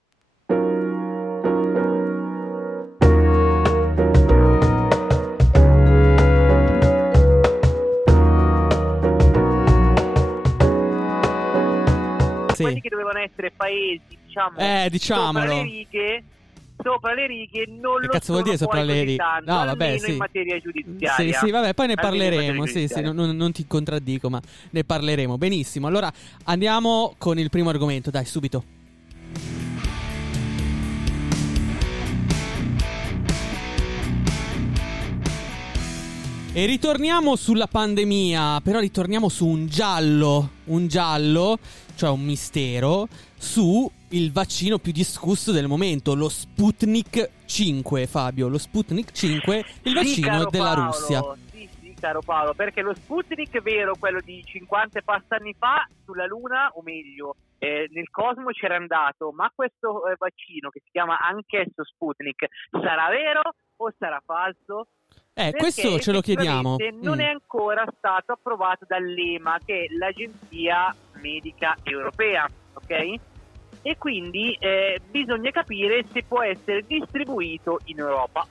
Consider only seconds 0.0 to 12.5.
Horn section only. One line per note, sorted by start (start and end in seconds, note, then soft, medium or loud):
3.02 3.95 A#3 medium
3.02 3.95 F#4 medium
3.02 3.95 C#5 medium
4.26 5.20 B3 medium
4.26 5.20 A#4 medium
4.26 5.20 D#5 loud
5.53 7.71 C#4 loud
5.53 7.71 B4 loud
5.53 7.71 F5 loud
8.10 9.01 A#3 medium
8.10 9.01 F#4 medium
8.10 9.01 D#5 loud
9.34 10.27 A#3 medium
9.34 10.27 F#4 medium
9.34 10.27 C#5 loud
10.59 12.54 G#3 medium
10.59 12.54 F#4 loud
10.59 12.54 B4 loud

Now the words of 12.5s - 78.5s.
sì. quelli che dovevano essere paesi, diciamo, eh, diciamolo. sopra le righe sopra le righe non che lo cazzo vuol dire sopra le righe? Tanto, no, vabbè, sì. in materia giudiziaria. Sì, sì, vabbè, poi ne parleremo. Sì, sì, non, non, ti contraddico, ma ne parleremo. Benissimo. Allora andiamo con il primo argomento, dai, subito. E ritorniamo sulla pandemia, però ritorniamo su un giallo, un giallo, cioè un mistero, su il vaccino più discusso del momento, lo Sputnik 5, Fabio, lo Sputnik 5, il vaccino sì, della Paolo. Russia. Sì, sì, caro Paolo, perché lo Sputnik vero, quello di 50 e passa anni fa, sulla Luna, o meglio, eh, nel cosmo c'era andato, ma questo eh, vaccino che si chiama anch'esso Sputnik sarà vero o sarà falso? Eh, questo ce lo chiediamo. Non mm. è ancora stato approvato dall'EMA, che è l'agenzia medica europea, ok? E quindi eh, bisogna capire se può essere distribuito in Europa